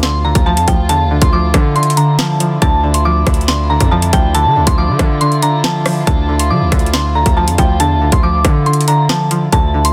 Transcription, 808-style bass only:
Already playing: D2
0.35 D2
0.57 F2
0.68 D2
0.89 E2
1.05 D2
1.22 D2
1.54 D3
2.62 D2
3.27 D2
3.81 F2
4.13 D2
4.45 D3
4.56 D2
4.67 D2
4.89 D3
4.99 D3
6.07 D2
6.50 D3
6.61 D2
6.72 D2
7.26 D2
7.47 F2
7.58 D2
7.80 E2
7.96 D2
8.12 D2
8.45 D3
9.53 D2

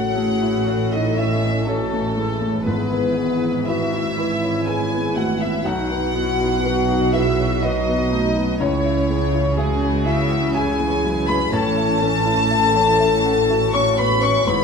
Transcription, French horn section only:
Already playing: F#4
0.92 D#4
1.18 E4
1.67 A3
2.66 B3
3.67 E4
4.67 G#4
5.17 F#4
5.40 E4
5.63 F#4
7.13 E4
7.63 D#4
8.60 C#4
9.58 G#3
10.06 E4
10.56 G#4
11.28 B4
11.53 A4
13.74 C#5
13.98 B4
14.22 C#5
14.47 B4

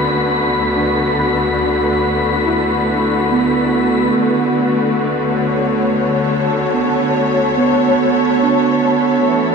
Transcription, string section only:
Already playing: D3 A3 B3 F#4 B4
5.31 C#5
6.06 A4
9.27 E3

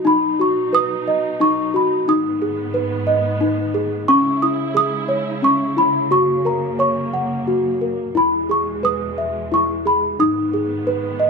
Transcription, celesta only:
0.05 D#4 B5
0.39 F#4 C#6
0.73 B4 D#6
1.07 D#5
1.40 D#4 C#6
1.74 F#4 B5
2.08 D#4 D#6
2.42 G#4
2.74 B4
3.07 D#5
3.41 D#4
3.74 G#4
4.08 C#4 C#6
4.42 E4 D#6
4.75 G#4 D#6
5.08 C#5
5.42 C#4 C#6
5.77 E4 B5
6.11 F#4 C#6
6.45 A#4 A#5
6.79 C#5 C#6
7.13 F#5
7.47 F#4
7.81 A#4
8.15 E4 B5
8.49 G#4 C#6
8.83 B4 D#6
9.18 E5
9.52 E4 C#6
9.85 G#4 B5
10.20 D#4 D#6
10.53 G#4
10.87 B4
11.20 D#5

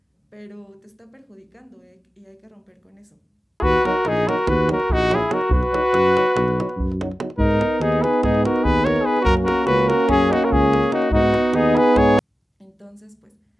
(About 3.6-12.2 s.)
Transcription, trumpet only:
3.63 B4
3.85 A#4
4.08 G#4
4.28 A#4
4.49 B4
4.73 A#4
4.93 F#4
5.15 G#4
5.34 A#4
5.52 B4
7.39 A#4
7.82 G#4
8.03 B4
8.24 G#4
8.46 A#4
8.64 B4
8.85 C#5
9.05 B4
9.24 A#4
9.45 A#4
9.67 B4
9.89 A#4
10.10 G#4
10.32 F#4
10.44 A#4
10.52 G#4
10.94 F#4
11.14 F#4
11.56 G#4
11.77 B4
11.98 C#5

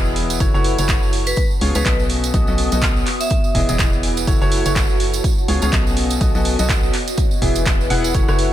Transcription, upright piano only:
Already playing: E3 B3 E4 G#4 D#5
0.40 A3 E4 F#4 C#5
0.54 A3 E4 F#4 C#5
0.79 A3 E4 F#4 C#5
1.61 C#3 B3 F4 G#4 C#5
1.75 C#3 B3 F4 G#4 C#5
1.86 B2 B3 F#4 A4 D#5
2.34 B2 B3 F#4 A4 D#5
2.48 B2 B3 F#4 A4 D#5
2.72 B2 B3 F#4 A4 D#5
3.55 E3 B3 E4 G#4 D#5
3.69 E3 B3 E4 G#4 D#5
3.79 E3 B3 E4 G#4
4.27 A3 E4 F#4 C#5
4.41 A3 E4 F#4 C#5
4.66 A3 E4 F#4 C#5
5.48 C#3 B3 F4 G#4 C#5
5.62 C#3 B3 F4 G#4 C#5
5.72 B2 B3 D#5
6.21 B2 B3 F#4 A4 D#5
6.35 B2 B3 F#4 A4 D#5
6.59 B2 B3 F#4 A4 D#5
7.42 E3 B3 E4 G#4 E5
7.90 B3 E4 G#4 F#5
8.14 A3 E4 F#4 C#5
8.28 A3 E4 F#4 C#5

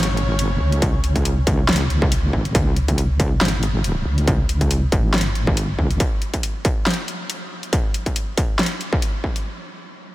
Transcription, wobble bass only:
Already playing: G#1
0.41 G1
0.60 C#2
1.47 C#2
1.90 C#2
2.33 G#1
2.55 C#2
3.41 G#1
4.06 C#2
4.92 G#1
5.79 C#2

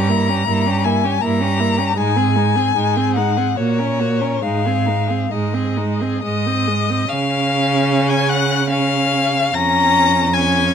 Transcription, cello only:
Already playing: G2
0.47 G2
1.23 G2
1.97 G#2
2.76 G#2
3.58 A#2
4.43 G#2
5.31 G#2
6.23 G#2
7.08 C#3
9.55 F2

